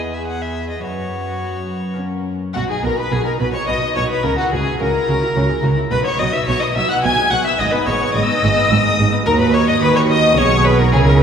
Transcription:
Already playing: E2 B3 E4 G#4 B4
0.00 D#5
0.14 E5
0.27 F#5
0.41 E5
0.70 D#5
0.79 B3 C#4 B4
0.84 F#2 B3 F#4 B4 C#5
1.94 A#3 C#4 C#5
1.98 C#4 A#4
2.55 B1 B2 F#4 F#5
2.69 D#4 G#4 G#5
2.83 B1 B2 F#4 A#4 B4 A#5
2.97 D#4 F#4 B4 B5
3.12 B1 B2 F#4 G#4 B4 G#5
3.26 D#4 A#4 A#5
3.39 B1 B2 F#4 B4 B5
3.53 D#4 F#4 C#5 C#6
3.67 B1 B2 F#4 B4 D#5 D#6
3.82 D#4 C#5
3.96 B1 B2 F#4 B4 C#5 C#6
4.09 D#4 F#4 B4 B5
4.23 C#2 C#3 F#4 A#4 A#5
4.38 E4 F#4 F#5
4.51 C#2 C#3 F#4 G#4 G#5
4.65 E4
4.79 C#2 C#3 F#4 A#4 A#5
4.94 E4
5.07 C#2 C#3 F#4
5.21 E4
5.35 C#2 C#3 F#4
5.49 E4 G#4
5.62 C#2 C#3 F#4
5.77 E4
5.91 B1 B2 F#4 B4 B5
6.05 B3 D#4 C#5 C#6
6.18 B1 B2 F#4 D#5 D#6
6.32 D#4 B4 E5 E6
6.46 B1 B2 F#4 C#5 C#6
6.60 B3 D#4 D#5 D#6
6.75 B1 B2 F#4 E5 E6
6.89 D#4 B4 F#5 F#6
7.03 B1 B2 F#4 G#5 G#6
7.18 D#4 G#4
7.30 B1 B2 F#4 F#5 F#6
7.45 D#4 B4 E5 E6
7.58 G#1 G#2 B3 D#5 D#6
7.71 B3 D#4 B4 B5
7.86 G#1 G#2 B3 G#4 C#5 C#6
8.01 D#4 B4
8.14 G#1 G#2 B3 G#4 D#5 D#6
8.24 E6
8.28 B3 D#4 D#6
8.39 G#2 B3 E6
8.43 G#1 G#2 G#4 D#6
8.54 D#4 B4 E6
8.63 D#6
8.71 G#1 G#2 B3 G#4 E6
8.79 D#6
8.84 D#4 A#4
8.98 G#1 G#2 B3 G#4
9.12 D#4 B4
9.25 D#2 F#4 A#4 A#5
9.39 D#4 B4 B5
9.54 A#4 C#5 C#6
9.68 D#5 D#6
9.81 D#2 D#3 A#4 B4 B5
9.96 D#4 C#5 C#6
10.09 A#4 D#5 D#6
10.24 D#5
10.37 B1 B2 G#4 C#5 C#6
10.52 G#3
10.64 G#4 B4 B5
10.79 D#4 A#4 A#5
10.92 C#2 C#3 E4 G#4 G#5
11.05 C#4 A#4 A#5

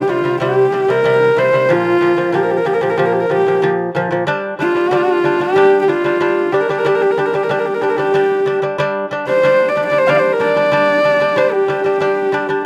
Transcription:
0.02 G4
0.08 C3 G3 F4
0.24 C3 G3
0.40 C3 G3 G4
0.72 C3 G3
0.88 C3 G3 A#4
1.04 C3 G3
1.37 C3 G3 C5
1.53 C3 G3
1.69 A#2 F3 F4
2.01 A#2 F3
2.17 A#2 F3
2.32 A#2 F3 G4
2.43 A#4
2.51 G4
2.57 A#4
2.65 A#2 F3 G4
2.74 A#4
2.81 A#2 F3 G4
2.90 A#4
2.97 A#2 F3 G4
3.05 A#4
3.13 G4
3.20 A#4
3.30 A#2 F3 G4
3.47 A#2 F3
3.62 A#2 F3
3.95 A#2 F3
4.11 A#2 F3
4.27 G3 D4
4.59 G3 D4 F4
4.75 G3 D4
4.91 G3 D4
5.24 G3 D4
5.40 G3 D4 G4
5.56 G3 D4
5.82 G4
5.88 G3 D4 F4
6.04 G3 D4
6.21 G3 D4
6.52 G3 D4 G4
6.61 A#4
6.69 G3 D4 G4
6.78 A#4
6.85 G3 D4 G4
6.95 A#4
7.02 G4
7.11 A#4
7.17 G3 D4 G4
7.26 A#4
7.33 G3 D4 G4
7.43 A#4
7.49 G3 D4 G4
7.59 A#4
7.66 G4
7.74 A#4
7.81 G3 D4 G4
7.89 A#4
7.97 G3 D4 G4
8.14 G3 D4
8.46 G3 D4
8.62 G3 D4
8.78 G3 D4
9.11 G3 D4
9.27 G3 D4 C5
9.43 G3 D4
9.68 D5
9.76 G3 D4
9.86 D5
9.91 G3 D4
9.98 C5
10.07 G3 D4 D5 F5
10.18 C5 D5
10.32 A#4
10.40 G3 D4 D5
10.56 G3 D4
10.72 G3 D4
11.04 G3 D4
11.20 G3 D4
11.36 G3 D4 C5
11.53 G4
11.68 G3 D4
11.84 G3 D4
12.00 G3 D4
12.32 G3 D4
12.49 G3 D4

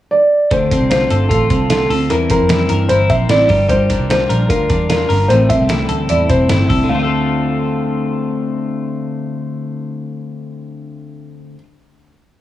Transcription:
0.11 D5
0.51 D2 D3 A3 C4 F4 A4 C5, kick, closed hi-hat
0.70 C4 F4 A4, kick, closed hi-hat
0.81 C2
0.90 D3 A3 C4 F4 A4 C5, snare, closed hi-hat
1.10 G1 A4, closed hi-hat
1.29 A1 A3 C4 F4 A4, kick, closed hi-hat
1.33 A4
1.50 C2 C4 F4 A4, kick, closed hi-hat
1.70 D3 A3 C4 F4 A4, snare, closed hi-hat
1.90 D2 C4 F4 A4, open hi-hat
2.09 E2 E3 G3 C4 E4 A#4, closed hi-hat
2.30 C4 E4 A#4, kick, closed hi-hat
2.41 F2
2.49 E3 G3 C4 E4 A#4, snare, closed hi-hat
2.69 G2 A#4, closed hi-hat
2.89 G1 G3 C4 E4 A#4 C5, closed hi-hat
3.10 A#1 C4 E4 A#4 E5, kick, closed hi-hat
3.29 A1 E3 G3 C4 E4 A#4 D5, snare, closed hi-hat
3.49 G1 G3 D4 F4 A#4, kick, open hi-hat
3.69 G3 D4 F4 A#4 C5, kick, closed hi-hat
3.90 D4 F4 A#4, kick, closed hi-hat
4.00 C2
4.10 G3 D4 F4 A#4 C5, snare, closed hi-hat
4.29 A#1 A#4, closed hi-hat
4.49 D2 G3 D4 F4 A#4, kick, closed hi-hat
4.69 E2 D4 F4 A#4, kick, closed hi-hat
4.89 G3 D4 F4 A#4, snare, closed hi-hat
5.10 G1 D4 F4 A#4, open hi-hat
5.28 A1 A2 E3 G3 C4 E4 A4 C5, closed hi-hat
5.49 G3 C4 E4 A4 E5, kick, closed hi-hat
5.61 C2
5.69 A2 E3 G3 C4 E4 A4, snare, closed hi-hat
5.89 D2 A4, closed hi-hat
6.09 E2 G3 C4 E4 A4 D5, closed hi-hat
6.29 E1 G3 C4 E4 A4 C5, kick, closed hi-hat
6.49 G1 A2 E3 G3 C4 E4 A4, snare, closed hi-hat
6.69 C2 G3 C4 E4 A4, kick, open hi-hat
6.83 D3
6.89 D2 A3 F5
6.94 C4
6.99 F4
7.04 A4

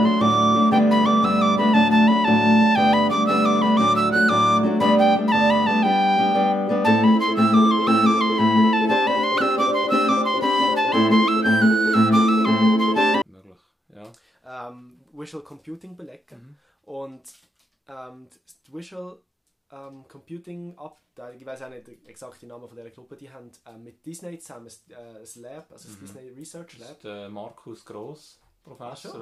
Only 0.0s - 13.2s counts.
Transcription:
0.03 F#3 A3 D4 F#4 C6
0.20 D2 A2 F#3 A3 D4 F#4 D6
0.54 F#3 A3 D4 F#4
0.71 G2 D3 G3 A3 B3 D4 G5
0.91 B5
1.05 G3 A3 B3 D4 D6
1.21 G2 D3 G3 A3 B3 D4 E6
1.42 D6
1.57 G3 A3 B3 D4 B5
1.74 D2 A2 F#3 A3 D4 F#4 A5
1.91 A5
2.08 F#3 A3 D4 F#4 B5
2.24 D2 A2 F#3 A3 D4 F#4 A5
2.60 F#3 A3 D4 F#4
2.76 G2 D3 G3 A3 B3 D4 G5
2.93 B5
3.11 G3 A3 B3 D4 D6
3.27 G2 D3 G3 A3 B3 D4 E6
3.46 D6
3.61 G3 A3 B3 D4 B5
3.77 D2 A2 F#3 A3 D4 F#4 D6
3.96 E6
4.12 F#3 A3 D4 F#4 F#6
4.29 D2 A2 F#3 A3 D4 F#4 D6
4.63 F#3 A3 D4 F#4
4.80 G2 D3 G3 A3 B3 D4 B5
4.99 G5
5.16 G3 A3 B3 D4
5.28 B5
5.32 G2 D3 G3 A3 B3 D4 A5
5.50 B5
5.67 G3 A3 B3 D4 A5
5.83 G3 B3 D4 G4 G5
6.18 G3 B3 D4 G4
6.34 G3 B3 D4 G4
6.69 G3 B3 D4 G4
6.85 A2 A3 C4 E4 A4 A5
7.04 A3 C4 E4 A4 B5
7.12 C4 E4 A4
7.20 C6
7.28 C4 E4 A4
7.37 A2 A3 C4 E4 A4 E6
7.54 A3 C4 E4 A4 D6
7.62 C4 E4 A4
7.71 C6
7.79 C4 E4 A4
7.87 A2 A3 C4 E4 A4 E6
8.05 A3 C4 E4 A4 D6
8.14 C4 E4 A4
8.21 C6
8.29 C4 E4 A4
8.38 A2 A3 C4 E4 A4 B5
8.56 A3 C4 E4 A4
8.64 C4 E4 A4
8.73 A5
8.81 C4 E4 A4
8.88 C4 D4 G4 C5 A5
9.07 C4 D4 G4 C5 B5
9.14 D4 G4 C5
9.24 C6
9.32 D4 G4 C5
9.38 C4 D4 G4 E6 F#6
9.42 C5
9.58 C4 D4 G4 C5 D6
9.67 D4 G4 C5
9.74 C6
9.83 D4 G4 C5
9.90 C4 D4 G4 C5 E6
10.09 C4 D4 G4 C5 D6
10.17 D4 G4 C5
10.25 C6
10.34 D4 G4 C5
10.42 C4 D4 G4 C5 B5
10.60 C4 D4 G4 C5
10.68 D4 G4 C5
10.76 A5
10.85 D4 G4 C5
10.92 A2 A3 C4 E4 A4 C6
11.11 A3 C4 E4 A4 C6
11.20 C4 E4 A4
11.28 E6
11.36 C4 E4 A4
11.44 A2 A3 C4 E4 A4 G6
11.62 A3 C4 E4 A4 F#6
11.70 C4 E4 A4
11.86 C4 E4 A4
11.94 A2 A3 C4 E4 A4 E6
12.12 A3 C4 E4 A4 D6
12.22 C4 E4 A4
12.28 E6
12.37 C4 E4 A4
12.45 A2 A3 C4 E4 A4 C6
12.63 A3 C4 E4 A4
12.72 C4 E4 A4
12.79 C6
12.88 C4 E4 A4
12.95 C4 D4 G4 C5 A5
13.13 C4 D4 G4 C5 B5

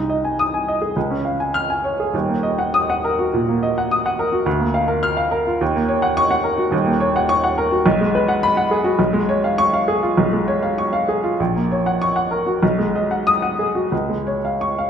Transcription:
Already playing: C2 D#4
0.10 D#5
0.25 G#5
0.39 D#6
0.54 G#5
0.68 D#5
0.82 G#4
0.96 C#2
1.10 C#4
1.25 F5
1.40 G#5
1.54 F6
1.70 G#5
1.84 C#5
2.00 G#4
2.13 D#1 D#2
2.29 A#3
2.43 D#5
2.59 F#5
2.74 D#6
2.90 F#5
3.04 A#4
3.19 F#4
3.34 A#2
3.48 A#3
3.63 D#5
3.78 F#5
3.91 D#6
4.06 F#5
4.19 A#4
4.32 F#4
4.46 D2
4.60 A#3
4.74 F5
4.88 A#4
5.03 F6
5.17 F5
5.31 A#4
5.47 F4
5.61 D#2
5.76 A#3
5.88 C#5
6.02 F#5
6.17 C#6
6.31 F#5
6.44 A#4
6.58 F#4
6.71 D#1 D#2
6.86 A#3
7.00 C#5
7.16 F#5
7.29 C#6
7.44 F#5
7.58 A#4
7.71 F#4
7.86 B1
8.01 G#3
8.15 B4
8.28 F#5
8.43 B5
8.57 F#5
8.71 G#4
8.84 F#4
8.99 B1
9.13 G#3
9.29 C#5
9.44 F5
9.58 C#6
9.74 F5
9.88 G#4
10.03 F4
10.17 B1
10.33 G#3
10.48 C#5
10.62 F5
10.78 C#6
10.93 F5
11.09 G#4
11.24 F4
11.40 A#1
11.56 A#3
11.72 C#5
11.86 F#5
12.02 C#6
12.16 F#5
12.31 A#4
12.46 F#4
12.63 B1
12.79 G#3
12.96 D#5
13.11 F#5
13.27 D#6
13.42 F#5
13.59 G#4
13.75 F#4
13.92 C#2
14.09 G#3
14.27 C#5
14.45 F5
14.61 C#6
14.78 F5

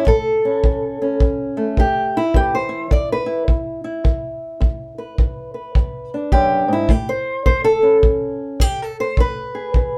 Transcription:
0.06 A2 A4, kick
0.45 C#4
0.64 E3, kick
1.02 C#4
1.20 E2, kick
1.57 A3
1.77 E3 G4, kick
2.17 E4
2.34 E2 E3 G4, kick
2.55 C5
2.69 E4
2.91 E3 D5, kick
3.12 B4
3.26 E4
3.48 E2, kick
3.84 E4
4.04 E3, kick
4.61 E2, kick
4.98 B4
5.18 E3, kick
5.54 B4
5.75 E2, kick
6.14 D4
6.32 F#2 G4, kick
6.68 G#2
6.73 E4
6.89 A2 G4, kick
7.09 C5
7.46 E3 C5, kick
7.64 A4
7.83 C#4
8.03 E2, kick
8.60 E3 G4, kick
8.82 A4
9.00 C5
9.17 E2 B4, kick
9.55 G#4
9.74 E3, kick

